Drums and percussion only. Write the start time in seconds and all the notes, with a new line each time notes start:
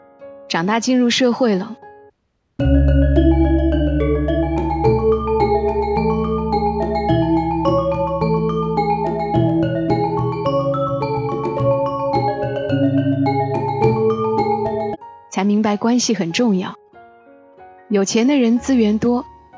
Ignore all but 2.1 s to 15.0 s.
2.60 kendang low
2.74 kendang slap
2.88 kendang slap
3.16 kendang slap, kendang high, kendang low
3.44 kendang slap
3.59 kendang slap
3.87 kendang slap
4.02 kendang slap
4.15 kendang slap
4.58 kendang slap, kendang high
4.71 kendang slap
4.85 kendang high, kendang low
5.00 kendang slap
5.12 kendang slap
5.40 kendang slap, kendang high, kendang low
5.69 kendang slap, kendang low
5.82 kendang slap
6.10 kendang slap
6.25 kendang slap
6.39 kendang slap
6.82 kendang slap, kendang high
6.96 kendang slap
7.10 kendang low
7.24 kendang slap
7.40 kendang slap
7.68 kendang slap, kendang high, kendang low
7.94 kendang low
8.09 kendang slap
8.37 kendang slap
8.51 kendang slap
8.64 kendang slap
9.07 kendang slap, kendang high
9.21 kendang slap
9.35 kendang high, kendang low
9.49 kendang slap
9.63 kendang slap, kendang low
9.90 kendang slap, kendang high, kendang low
10.19 kendang slap, kendang low
10.34 kendang slap
10.61 kendang slap
10.75 kendang slap
10.88 kendang low
11.02 kendang low
11.17 kendang low
11.32 kendang high
11.45 kendang high
11.60 kendang low
11.73 kendang slap
11.88 kendang slap
12.15 kendang slap, kendang high, kendang low
12.43 kendang slap, kendang low
12.57 kendang slap
12.86 kendang slap
12.99 kendang slap
13.13 kendang slap
13.55 kendang slap, kendang high
13.69 kendang slap
13.84 kendang high, kendang low
13.97 kendang slap
14.11 kendang slap
14.39 kendang slap, kendang high, kendang low
14.66 kendang slap, kendang low
14.80 kendang slap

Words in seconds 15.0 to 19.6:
才明白关系很重要。有钱的人资源多，